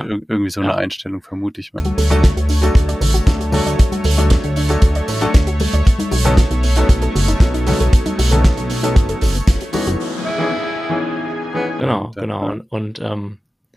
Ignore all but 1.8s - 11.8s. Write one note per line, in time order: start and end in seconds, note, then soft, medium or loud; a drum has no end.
1.80 1.92 D2 medium
1.80 2.07 F#3 medium
1.80 2.07 A3 medium
1.80 10.01 A3 medium
1.80 2.08 D4 medium
1.80 2.08 F#4 medium
1.80 2.08 A4 medium
1.80 10.01 C#5 medium
1.85 1.89 F#4 loud
1.85 closed hi-hat soft
1.85 high conga medium
1.98 2.31 D2 medium
1.98 2.09 A4 medium
1.98 open hi-hat loud
1.98 tambourine loud
1.98 high bongo medium
2.10 2.22 F#3 medium
2.10 2.22 A3 medium
2.10 2.22 D4 medium
2.10 2.22 F#4 medium
2.10 2.23 A4 loud
2.10 2.15 D5 medium
2.10 closed hi-hat soft
2.10 tambourine medium
2.10 high conga medium
2.10 low conga medium
2.23 2.31 A4 medium
2.23 kick loud
2.23 snare loud
2.23 closed hi-hat medium
2.23 tambourine soft
2.36 2.70 D2 loud
2.36 2.44 F#4 medium
2.36 closed hi-hat medium
2.49 2.61 D4 medium
2.49 open hi-hat medium
2.49 tambourine medium
2.61 3.23 F#3 medium
2.61 3.24 A3 medium
2.61 3.24 D4 medium
2.61 2.73 F#4 medium
2.61 3.24 F#4 medium
2.61 3.24 A4 medium
2.61 closed hi-hat soft
2.61 tambourine medium
2.75 2.95 D2 medium
2.75 2.86 A4 loud
2.75 kick loud
2.75 closed hi-hat medium
2.75 tambourine soft
2.88 2.93 D5 loud
2.88 closed hi-hat medium
2.88 high bongo soft
3.01 3.20 A1 loud
3.01 3.08 A4 medium
3.01 open hi-hat loud
3.01 tambourine medium
3.01 low conga medium
3.14 3.21 F#4 loud
3.14 closed hi-hat medium
3.14 tambourine soft
3.26 3.61 D2 loud
3.26 3.49 F#3 medium
3.26 3.50 A3 medium
3.26 3.50 D4 medium
3.26 3.34 D4 medium
3.26 3.50 F#4 medium
3.26 3.50 A4 medium
3.26 kick loud
3.26 snare loud
3.26 closed hi-hat medium
3.26 tambourine soft
3.40 3.47 F#4 loud
3.40 closed hi-hat medium
3.52 4.14 F#3 medium
3.52 4.14 A3 medium
3.52 4.15 D4 medium
3.52 4.15 F#4 medium
3.52 3.64 A4 medium
3.52 4.15 A4 medium
3.52 open hi-hat loud
3.52 tambourine medium
3.52 high conga medium
3.52 low conga medium
3.65 3.75 D2 medium
3.65 3.77 D5 medium
3.65 closed hi-hat medium
3.65 tambourine soft
3.79 3.90 D4 medium
3.79 kick loud
3.79 closed hi-hat loud
3.79 tambourine soft
3.92 3.96 F#4 loud
3.92 closed hi-hat medium
3.92 high conga medium
4.04 4.38 D2 loud
4.04 4.16 A4 medium
4.04 open hi-hat loud
4.04 tambourine loud
4.17 4.66 F#3 medium
4.17 4.66 A3 medium
4.17 4.66 D4 medium
4.17 4.66 F#4 medium
4.17 4.67 A4 medium
4.17 4.22 D5 medium
4.17 closed hi-hat medium
4.17 tambourine soft
4.17 high conga medium
4.30 4.38 A4 medium
4.30 kick loud
4.30 snare loud
4.30 closed hi-hat loud
4.30 tambourine soft
4.44 4.77 D2 loud
4.44 4.51 F#4 medium
4.44 closed hi-hat soft
4.56 4.68 D4 medium
4.56 open hi-hat medium
4.56 tambourine medium
4.69 5.18 F#3 medium
4.69 5.18 A3 medium
4.69 5.18 D4 medium
4.69 5.18 F#4 medium
4.69 4.81 F#4 medium
4.69 5.18 A4 medium
4.69 closed hi-hat medium
4.69 tambourine medium
4.82 5.01 D2 medium
4.82 4.94 A4 medium
4.82 kick loud
4.82 closed hi-hat loud
4.82 tambourine soft
4.95 5.00 D5 loud
4.95 closed hi-hat soft
5.08 5.27 A1 loud
5.08 5.16 A4 medium
5.08 open hi-hat loud
5.08 tambourine medium
5.21 5.28 F#3 medium
5.21 5.28 A3 medium
5.21 5.29 D4 medium
5.21 5.29 F#4 medium
5.21 5.29 F#4 loud
5.21 5.29 A4 loud
5.21 closed hi-hat soft
5.21 tambourine medium
5.34 5.68 D2 loud
5.34 5.42 D4 medium
5.34 kick loud
5.34 snare loud
5.34 closed hi-hat loud
5.34 tambourine soft
5.47 5.54 F#4 loud
5.47 closed hi-hat medium
5.47 high bongo soft
5.60 5.71 A4 medium
5.60 open hi-hat medium
5.60 tambourine medium
5.60 high bongo medium
5.60 high conga medium
5.73 5.83 D2 medium
5.73 5.84 D5 medium
5.73 closed hi-hat medium
5.73 tambourine medium
5.85 5.97 B3 loud
5.85 kick loud
5.85 closed hi-hat medium
5.85 tambourine soft
5.99 6.03 D#4 loud
5.99 closed hi-hat medium
5.99 high conga medium
6.11 6.45 B1 loud
6.11 6.23 F#4 medium
6.11 open hi-hat loud
6.11 tambourine loud
6.11 high bongo medium
6.24 6.36 F#3 medium
6.24 6.36 B3 medium
6.24 6.36 C#4 medium
6.24 6.37 D#4 medium
6.24 6.29 A4 medium
6.24 6.37 A4 loud
6.24 closed hi-hat medium
6.24 tambourine medium
6.24 high conga medium
6.24 low conga medium
6.37 6.45 F#4 medium
6.37 kick loud
6.37 snare loud
6.37 closed hi-hat medium
6.37 tambourine soft
6.51 6.84 B1 loud
6.51 6.58 D#4 medium
6.51 closed hi-hat medium
6.63 6.75 B3 medium
6.63 open hi-hat medium
6.63 tambourine medium
6.76 7.38 F#3 medium
6.76 7.38 B3 medium
6.76 7.38 C#4 medium
6.76 6.87 D#4 medium
6.76 7.38 D#4 medium
6.76 7.39 A4 medium
6.76 closed hi-hat medium
6.76 tambourine medium
6.89 7.08 B1 medium
6.89 7.00 F#4 loud
6.89 kick loud
6.89 closed hi-hat loud
6.89 tambourine soft
7.02 7.07 A4 loud
7.02 closed hi-hat medium
7.02 high bongo medium
7.15 7.34 F#1 loud
7.15 7.22 F#4 medium
7.15 open hi-hat loud
7.15 tambourine medium
7.15 low conga medium
7.28 7.35 D#4 loud
7.28 closed hi-hat medium
7.28 tambourine medium
7.40 7.74 B1 loud
7.40 7.64 F#3 medium
7.40 7.64 B3 medium
7.40 7.48 B3 medium
7.40 7.64 C#4 medium
7.40 7.64 D#4 medium
7.40 7.64 A4 medium
7.40 kick loud
7.40 snare loud
7.40 closed hi-hat loud
7.54 7.61 D#4 loud
7.54 closed hi-hat medium
7.66 8.28 F#3 medium
7.66 8.28 B3 medium
7.66 8.29 C#4 medium
7.66 8.29 D#4 medium
7.66 7.78 F#4 medium
7.66 8.29 A4 medium
7.66 open hi-hat loud
7.66 tambourine loud
7.66 high conga medium
7.66 low conga medium
7.80 7.89 B1 medium
7.80 7.91 A4 medium
7.80 closed hi-hat medium
7.80 tambourine soft
7.93 8.04 B3 loud
7.93 kick loud
7.93 closed hi-hat loud
7.93 tambourine soft
8.06 8.10 D#4 loud
8.06 closed hi-hat medium
8.06 high conga medium
8.18 8.52 B1 loud
8.18 8.29 F#4 medium
8.18 open hi-hat loud
8.18 tambourine loud
8.18 high bongo medium
8.31 8.80 F#3 medium
8.31 8.80 B3 medium
8.31 8.80 C#4 medium
8.31 8.80 D#4 medium
8.31 8.36 A4 medium
8.31 8.81 A4 medium
8.31 closed hi-hat medium
8.31 tambourine soft
8.31 high conga medium
8.31 low conga medium
8.44 8.52 F#4 medium
8.44 kick loud
8.44 snare loud
8.44 closed hi-hat medium
8.44 tambourine soft
8.57 8.98 B1 loud
8.57 8.65 D#4 medium
8.57 closed hi-hat medium
8.70 8.81 B3 medium
8.70 open hi-hat medium
8.70 tambourine medium
8.83 9.32 F#3 medium
8.83 9.32 B3 medium
8.83 9.32 C#4 medium
8.83 8.94 D#4 medium
8.83 9.32 D#4 medium
8.83 9.32 A4 medium
8.83 closed hi-hat medium
8.83 tambourine soft
8.95 9.15 F#1 medium
8.95 9.07 F#4 loud
8.95 kick loud
8.95 closed hi-hat loud
8.95 tambourine soft
9.09 9.13 A4 loud
9.09 closed hi-hat medium
9.21 9.41 F#1 loud
9.21 9.29 A4 medium
9.21 kick medium
9.21 open hi-hat loud
9.21 tambourine loud
9.21 high bongo soft
9.35 9.42 B3 medium
9.35 closed hi-hat medium
9.35 tambourine medium
9.47 9.57 F#1 loud
9.47 9.59 B3 medium
9.47 kick loud
9.47 snare loud
9.47 closed hi-hat loud
9.47 tambourine soft
9.61 9.68 F#4 medium
9.61 closed hi-hat soft
9.61 high bongo soft
9.73 10.25 E3 medium
9.73 10.25 B3 medium
9.73 10.25 C#4 medium
9.73 10.25 D#4 medium
9.73 10.25 F#4 medium
9.73 9.81 A4 medium
9.73 open hi-hat medium
9.73 tambourine medium
9.73 high bongo medium
9.73 high conga medium
9.87 9.96 F#1 loud
9.87 9.91 F#4 loud
9.87 closed hi-hat medium
9.87 tambourine medium
10.00 11.80 G#4 medium
10.00 11.80 G#5 medium
10.00 closed hi-hat medium
10.00 downlifter medium
10.12 closed hi-hat soft
10.24 10.98 E4 medium
10.24 closed hi-hat medium
10.38 10.50 E3 medium
10.38 10.50 B3 medium
10.38 10.50 C#4 medium
10.38 10.50 D#4 medium
10.38 10.50 G#4 medium
10.38 cross-stick soft
10.51 closed hi-hat medium
10.77 closed hi-hat medium
10.77 cabasa medium
10.89 11.51 E3 medium
10.89 11.51 B3 medium
10.89 11.52 C#4 medium
10.89 11.52 D#4 medium
10.89 11.52 G#4 medium
10.89 closed hi-hat soft
10.89 cabasa medium
11.02 closed hi-hat medium
11.02 cabasa soft
11.16 closed hi-hat medium
11.29 cabasa medium
11.42 closed hi-hat medium
11.42 cabasa soft
11.54 11.77 E3 medium
11.54 11.77 B3 medium
11.54 11.68 B3 medium
11.54 11.78 C#4 medium
11.54 11.78 D#4 medium
11.54 11.78 G#4 medium
11.54 closed hi-hat medium
11.54 cabasa soft
11.68 closed hi-hat soft